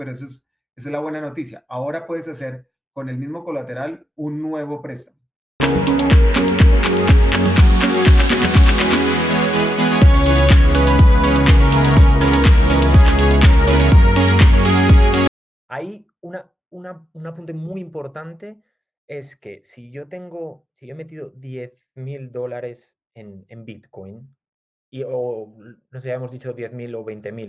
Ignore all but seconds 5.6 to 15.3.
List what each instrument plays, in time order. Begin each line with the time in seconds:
Already playing: analog synth pad C#2 C#3 E3 B3 D#4, riser
5.62 supersaw synth E3 B3 C#4 G#4 B4, synth pluck C#4, analog synth lead A#4, clap, closed hi-hat, shaker
5.75 low conga, shaker
5.87 supersaw synth E3 B3 C#4 G#4 B4, synth pluck C#4, open hi-hat, shaker
5.99 supersaw synth E3 B3 C#4 G#4 C#5, synth pluck C#4, closed hi-hat, high woodblock, shaker
6.11 analog synth pad F#2 F#3 G#3 C#4 A#4, supersaw synth A#3, analog synth lead A#4, kick, clap, closed hi-hat, shaker
6.24 shaker
6.36 supersaw synth F#3 A#3 C#4 G#4 A#4, synth pluck C#4, clap, open hi-hat, high conga, shaker
6.48 closed hi-hat, shaker
6.60 supersaw synth F#3 A#3 C#4 G#4, synth pluck C#4, kick, clap, closed hi-hat, shaker
6.72 synth pluck C#4
6.84 supersaw synth F#3 A#3 C#4 G#4 A#4, analog synth lead G#4, clap, open hi-hat, shaker
6.97 supersaw synth F#3 A#3 C#4 G#4 A#4, closed hi-hat, shaker
7.09 synth pluck C#4, kick, clap, closed hi-hat, shaker
7.22 shaker
7.33 supersaw synth F#3 A#3 C#4 G#4 C#5, synth pluck C#4, clap, open hi-hat, shaker
7.45 synth pluck C#4, closed hi-hat, low conga, shaker
7.58 supersaw synth F#3 A#3 C#4 G#4 A#4, analog synth lead F#4, kick, clap, closed hi-hat, shaker
7.69 low conga, shaker
7.82 supersaw synth F#3 A#3 C#4 G#4 A#4, synth pluck C#4, clap, open hi-hat, shaker
7.94 supersaw synth F#3 A#3 C#4 G#4 C#5, closed hi-hat, shaker
8.06 analog synth pad E2 E3 B3 B4, supersaw synth E3 G#3 B3 B4, synth pluck C#4, kick, clap, closed hi-hat, shaker
8.19 synth pluck C#4, clap, shaker
8.30 supersaw synth E3 G#3 B3 G#4 B4, analog synth lead F#4, clap, open hi-hat, high conga, shaker
8.43 clap, closed hi-hat, low conga, shaker
8.55 supersaw synth E3 G#3 B3 G#4 C#5, synth pluck C#4, kick, clap, closed hi-hat, shaker
8.68 clap, shaker
8.80 supersaw synth E3 G#3 B3 G#4 B4, synth pluck C#4, clap, open hi-hat, shaker
8.92 supersaw synth E3 G#3 B3 G#4 B4, synth pluck C#4, clap, closed hi-hat, high conga, shaker
9.04 supersaw synth E3 G#3 B3 G#4 B4
9.28 supersaw synth E3 G#3 B3 G#4 C#5
9.53 supersaw synth E3 G#3 B3 G#4 B4
9.77 supersaw synth E3 G#3 B3 G#4 B4
9.89 supersaw synth E3 G#3 B3 G#4 C#5
10.02 analog synth bass C#2, analog synth pad C#3 G#3 B3 D#4 E4, synth pluck C#4 C#5, analog synth lead C#5, violin section C#5, kick, closed hi-hat, crash, shaker
10.14 synth pluck C#4 C#5, shaker
10.26 supersaw synth E3 B3 C#4 G#4 B4, open hi-hat, shaker
10.38 closed hi-hat, shaker
10.50 supersaw synth B3 C#4 G#4 C#5, synth pluck C#4 C#5, kick, clap, closed hi-hat, shaker
10.75 supersaw synth E3 B3 C#4 G#4 B4, synth pluck C#4 C#5, violin section B4, analog synth lead B4, open hi-hat, shaker
10.87 supersaw synth E3 B3 C#4 G#4 B4, synth pluck C#4 C#5, closed hi-hat, shaker
10.99 supersaw synth E3 B3 C#4 G#4 B4, kick, closed hi-hat, shaker
11.12 shaker
11.23 supersaw synth E3 B3 C#4 G#4 C#5, synth pluck C#4 C#5, open hi-hat, shaker
11.36 closed hi-hat, shaker
11.48 supersaw synth E3 B3 C#4 G#4 B4, synth pluck C#4 C#5, analog synth lead A#4, violin section A#4, kick, clap, closed hi-hat, shaker
11.60 synth pluck C#4 C#5
11.72 supersaw synth E3 B3 C#4 G#4 B4, open hi-hat, shaker
11.85 supersaw synth E3 B3 C#4 G#4 C#5, closed hi-hat, shaker
11.97 supersaw synth E3 C#4 G#4, synth pluck C#4 C#5, kick, closed hi-hat, shaker
12.10 shaker
12.21 supersaw synth E3 B3 C#4 G#4 B4, synth pluck C#4 C#5, analog synth lead A#4, violin section A#4, open hi-hat, shaker
12.33 synth pluck C#4 C#5, closed hi-hat, shaker
12.45 supersaw synth E3 B3 G#4 C#5, kick, clap, closed hi-hat, shaker
12.58 open hi-hat
12.70 supersaw synth E3 B3 C#4 G#4 B4, synth pluck C#4 C#5, open hi-hat, shaker
12.82 supersaw synth E3 B3 C#4 G#4 B4, closed hi-hat, shaker
12.94 supersaw synth E3 B3 C#4 G#4 B4, synth pluck C#4 C#5, analog synth lead G#4, violin section G#4, kick, closed hi-hat, shaker
13.06 synth pluck C#4 C#5, clap, shaker
13.19 supersaw synth E3 B3 C#4 G#4 C#5, open hi-hat, shaker
13.31 closed hi-hat, shaker
13.43 supersaw synth B3 C#4 G#4 B4, synth pluck C#4 C#5, analog synth lead A#4, violin section A#4, kick, clap, closed hi-hat, shaker
13.67 supersaw synth E3 B3 C#4 G#4 B4, synth pluck C#4 C#5, open hi-hat, shaker
13.80 supersaw synth E3 B3 C#4 G#4 C#5, synth pluck C#4 C#5, closed hi-hat, shaker
13.92 analog synth bass F#2, supersaw synth F#3 A#3 C#4, analog synth pad A#3 F#4, violin section A#4, analog synth lead A#4, kick, closed hi-hat, shaker
14.05 shaker
14.16 supersaw synth F#3 A#3 C#4 G#4 A#4, synth pluck C#4 C#5, open hi-hat, shaker
14.29 closed hi-hat, shaker
14.40 supersaw synth F#3 A#3 C#4 G#4 C#5, synth pluck C#4 C#5, kick, clap, closed hi-hat, shaker
14.53 synth pluck C#4 C#5
14.65 supersaw synth F#3 A#3 C#4 G#4 A#4, violin section G#4, analog synth lead G#4, open hi-hat, shaker
14.77 supersaw synth F#3 A#3 C#4 G#4 A#4, closed hi-hat, shaker
14.89 supersaw synth F#3 A#3 C#4 G#4 A#4, synth pluck C#4 C#5, kick, closed hi-hat, shaker
15.02 shaker
15.14 supersaw synth F#3 A#3 C#4 G#4 C#5, synth pluck C#4 C#5, open hi-hat, shaker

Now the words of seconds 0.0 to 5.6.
Pero eso es, esa es la buena noticia. Ahora puedes hacer con el mismo colateral un nuevo préstamo.